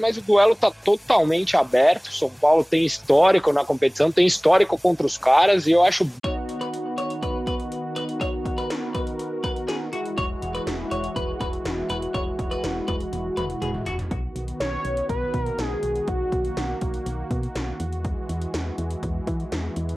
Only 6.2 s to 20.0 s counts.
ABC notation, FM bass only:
X:1
M:4/4
L:1/8
Q:1/4=122
K:B
V:1 name="FM bass" clef=bass
z8 | z8 | E,,, E,,, E,,, E,,, E,,, E,,, E,,, E,,, | E,,, E,,, E,,, E,,, E,,, E,,, E,,, E,,, |
B,,, B,,, B,,, B,,, B,,, B,, B,,, B,,, | B,,, B,,, B,,, B,,, B,,, B,, B,,, E,,- | E,, E,, E,, E,, E,, E, E,, E,, |]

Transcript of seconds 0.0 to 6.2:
mas o duelo tá totalmente aberto. O São Paulo tem histórico na competição, tem histórico contra os caras e eu acho